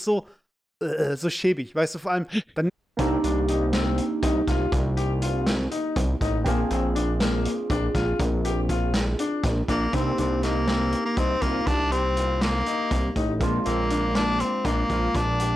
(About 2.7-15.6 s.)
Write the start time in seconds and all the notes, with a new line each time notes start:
2.97 C2 A#3 C4 D4 D#4 G4, kick, closed hi-hat
3.24 C2 D4, closed hi-hat
3.48 D#4, closed hi-hat
3.73 C4, snare, closed hi-hat
3.98 closed hi-hat
4.22 C2 D#4, kick, closed hi-hat
4.47 C2 F4, kick, snare, closed hi-hat
4.72 C2, kick, closed hi-hat
4.97 G4, closed hi-hat
5.22 F4, closed hi-hat
5.47 snare, closed hi-hat
5.71 D#4, closed hi-hat
5.96 C2, kick, closed hi-hat
6.21 A1 D#4, kick, closed hi-hat
6.44 A#1 A#3 C4 D4 F4 G#4, kick, closed hi-hat
6.70 A#1 C4, closed hi-hat
6.95 D4, closed hi-hat
7.20 A#3, snare, closed hi-hat
7.45 closed hi-hat
7.70 A#1 D4, kick, closed hi-hat
7.94 A#1 F4, kick, snare, closed hi-hat
8.20 A#1, kick, closed hi-hat
8.45 G4, closed hi-hat
8.69 F4, kick, closed hi-hat
8.94 snare, closed hi-hat
9.19 D4, closed hi-hat
9.43 A#1, kick, snare, closed hi-hat
9.68 A#1 A#3 D4, kick, closed hi-hat
9.92 C2 A#3 C4 D4 D#4 G4, kick, closed hi-hat
10.18 C2 C4 D4, closed hi-hat
10.43 A#3 D#4, snare, closed hi-hat
10.67 C4, snare, closed hi-hat
10.92 closed hi-hat
11.06 A#3
11.17 C2 C4 D#4, kick, closed hi-hat
11.42 C2 A#3 F4, kick, closed hi-hat
11.67 C2 D4, kick, closed hi-hat
11.92 C4 G4, closed hi-hat
12.17 F4, closed hi-hat
12.41 A#3, snare, closed hi-hat
12.66 D#4, closed hi-hat
12.91 C2, kick, closed hi-hat
13.16 A1 D#4, kick, closed hi-hat
13.39 A#1 G#3 A#3 C4 D4 F4, kick, closed hi-hat
13.66 A#1 A#3 C4, closed hi-hat
13.90 D4, closed hi-hat
14.15 A#3 D4, snare, closed hi-hat
14.40 C4, closed hi-hat
14.65 A#1 A#3 D4, kick, closed hi-hat
14.90 A#1 F4, kick, closed hi-hat
15.15 A#1 D4, kick, closed hi-hat
15.40 G4, closed hi-hat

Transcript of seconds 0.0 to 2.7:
so, äh, so schäbig, weißt du, vor allem dann